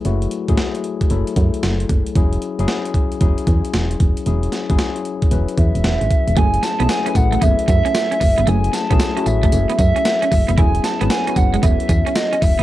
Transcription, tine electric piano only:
X:1
M:4/4
L:1/16
Q:"Swing 16ths" 1/4=114
K:F#m
V:1 name="Tine electric piano"
[F,A,EF]3 [F,A,EG]4- [F,A,EG] [F,A,EA]6- [F,A,EA] z | [F,CEG]3 [F,CEG]4- [F,CEG] [F,CEG]6- [F,CEG] z | [F,CEG]3 [F,CEG]4- [F,CEG] [F,CEB]6- [F,CEB] z | [F,A,CEG]3 [F,A,CEG]2 [F,A,CEB]6- [F,A,CEB] z4 |
[F,A,CEG]3 [F,A,CEG]2 [F,A,CEF]6- [F,A,CEF] z4 | [F,B,CEG]3 [F,B,CEB]2 [F,B,CEF]6- [F,B,CEF] z4 |]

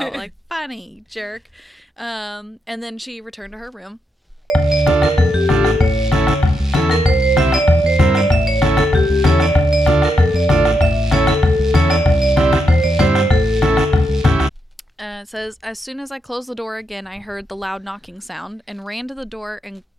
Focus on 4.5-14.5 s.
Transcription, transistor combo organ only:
X:1
M:4/4
L:1/8
Q:1/4=192
K:Dm
V:1 name="Transistor combo organ"
z2 [DFA] z3 [DFA] z | z2 [^CEA] z3 [CEA] z | z2 [CEG] z3 [CEB] z | z2 [^CEA] z3 [CEA] z |
z2 [DFA] z3 [DFA] z | z2 [^CEA] z3 [CEA] z | z2 [CEG] z3 [CEG] z | z2 [^CEA] z3 [CEG] z |]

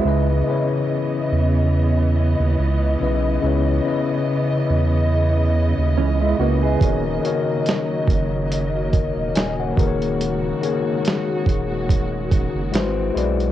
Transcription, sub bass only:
X:1
M:4/4
L:1/16
Q:"Swing 16ths" 1/4=71
K:C#dor
V:1 name="Sub bass" clef=bass
C,,2 z4 E,,4- E,, D,, C,,2 B,,,2 | C,,2 z4 E,,4- E,, D,, C,,2 C,,2 | D,,,2 z4 F,,,4- F,,, E,,, D,,,2 D,,,2- | D,,,2 z4 D,,,4- D,,, F,,, G,,,2 B,,,2 |]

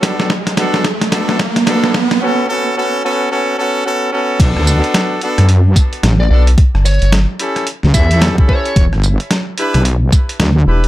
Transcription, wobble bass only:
X:1
M:4/4
L:1/16
Q:"Swing 16ths" 1/4=110
K:Bm
V:1 name="Wobble bass" clef=bass
z16 | z16 | B,,, D,,2 z4 F,,3 z2 A,,,2 z2 | z8 z C,, E,,3 z3 |
E,,, G,,,2 z4 B,,,3 z2 D,,2 z2 |]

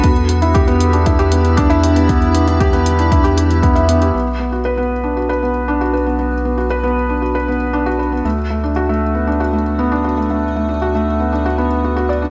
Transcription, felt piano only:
X:1
M:4/4
L:1/16
Q:1/4=117
K:Bm
V:1 name="Felt piano"
B, z B, E G B, z D E G B, z D E G B, | B, z B, E G B, z D E G G z B, e B, G | B, z B, F B B, z D F B B, z D F B B, | B, z B, F B B, z D F B B, z D F B B, |
A, z A, D F A, z B, D F A, z B, D F A, | A, z A, D F A, z B, D F B, z F F d D |]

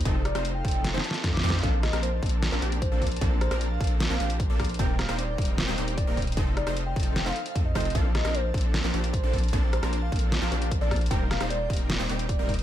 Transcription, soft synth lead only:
X:1
M:4/4
L:1/16
Q:1/4=152
K:Bb
V:1 name="Soft synth lead"
z2 d2 z g4 a3 z d'2 z | f2 e2 c3 z4 z c2 z2 | z2 c2 z f3 z f3 z d2 z | g2 f2 d3 z4 z d2 z2 |
z2 d2 z g4 f3 z e3 | f2 e2 c3 z4 z c2 z2 | z2 c2 z f3 z f3 z d2 z | g2 f2 d3 z4 z d2 z2 |]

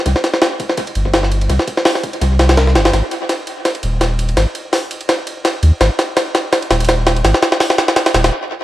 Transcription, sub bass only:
X:1
M:4/4
L:1/8
Q:"Swing 16ths" 1/4=167
K:Cm
V:1 name="Sub bass" clef=bass
C,, z4 G,,,3 | C,, z3 C,,3 G,,, | A,,, z4 E,,,3 | A,,, z6 E,, |
A,,, z4 E,,,3 | A,,, z4 E,,, z2 |]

